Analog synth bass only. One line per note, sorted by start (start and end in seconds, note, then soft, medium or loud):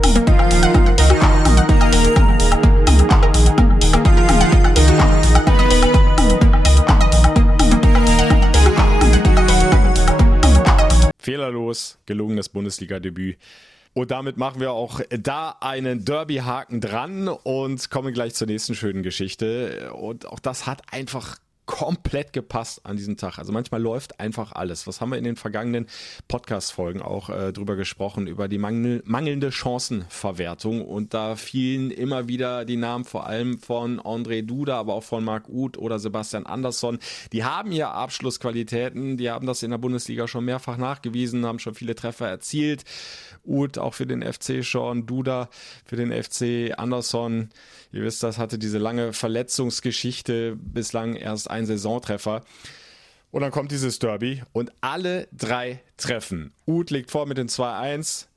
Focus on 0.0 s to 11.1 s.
0.04 0.18 D#1 loud
0.51 0.65 D#1 medium
0.98 1.12 C#2 medium
1.45 1.60 A#1 loud
1.92 2.07 D#1 loud
2.40 2.54 D#1 medium
2.87 3.01 C#2 medium
3.34 3.49 A#1 medium
3.81 3.96 D#1 loud
4.29 4.43 D#1 medium
4.76 4.90 C#2 medium
5.23 5.38 A#1 loud
5.70 5.85 D#1 loud
6.18 6.32 D#1 medium
6.65 6.79 C#2 medium
7.12 7.27 A#1 loud
7.60 7.74 D#1 loud
8.07 8.21 D#1 medium
8.54 8.68 C#2 medium
9.01 9.16 A#1 loud
9.48 9.63 D#1 loud
9.96 10.10 D#1 medium
10.43 10.57 C#2 medium
10.90 11.04 A#1 loud